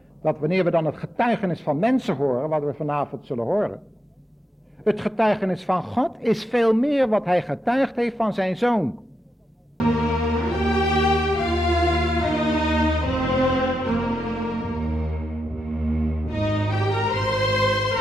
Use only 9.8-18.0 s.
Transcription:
Already playing: D#2 A#3 A#4
10.50 D#2 G4 G5
11.37 D#2 F4 F5
12.21 D#2 D#4 D#5
13.03 F1 F2 C4 C5
13.84 F1 F2 A#3 A#4
14.67 D#2
15.49 D#2
16.30 G#1 G#2 D#4 D#5
16.71 G4 G5
16.91 A#4 A#5
17.13 G#1 G#2 C5 C6
17.95 G#1 G#2 A#4 A#5

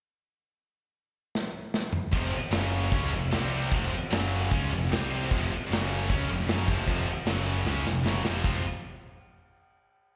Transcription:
1.35 snare
1.74 snare
1.93 mid tom
2.12 F1 F2 C3 F3 C4 G4, kick, crash
2.33 muted picked electric bass stroke, muted distorted electric guitar stroke, crash
2.51 F#1 F#2 C#3 F#3 C#4 G#4, snare, crash
2.55 F#3
2.71 crash
2.91 C#2 C#3 F3 G#3 C4 C#4 G4, kick, crash
3.12 F1 F2 C3, crash
3.31 C2 C3 G3 C4 G4 C5, snare, crash
3.51 crash
3.71 F1 F2 C3 F3 C4 G4, kick, crash
3.92 muted picked electric bass stroke, muted distorted electric guitar stroke, crash
4.12 F#1 F#2 C#3 F#3 C#4 G#4, snare, crash
4.32 crash
4.43 snare
4.51 C#2 C#3 F3 G#3 C4 C#4, kick, crash
4.55 G4
4.71 F1 F2 C3, crash
4.83 snare
4.90 C2 C3 G3 C4 C5, snare, crash
5.12 crash
5.30 F1 F2 C3 F3 C4, kick, crash
5.35 F3
5.51 muted distorted electric guitar stroke, muted picked electric bass stroke, crash
5.67 F#2
5.71 F#1 F#2 C#3 F#3 C#4 G#4, snare, crash
5.91 crash
6.09 C#2 C#3 F3 G#3 C4 C#4 G4, kick, crash
6.29 F1 F2 C3, crash
6.40 snare
6.48 F#1 F#2 C#3 F#3, snare, crash
6.67 F1 F2 C3 F3, kick, crash
6.87 F1 F2 C3 F3, kick, crash
7.07 muted picked electric bass stroke, muted distorted electric guitar stroke, crash
7.26 F#1 F#2 C#3, snare, crash
7.30 F#3 C#4 G#4
7.46 crash
7.64 C#2 C#3 F3 G#3 C4 G4, snare
7.69 C#4
7.84 F1 F2, snare
7.89 C3
8.05 F#1 F#2 C#3 F#3, snare
8.23 F1 F2 C3 F3, snare
8.42 F1 F2 C3 F3 G#3 C4 F4 G4, kick, crash

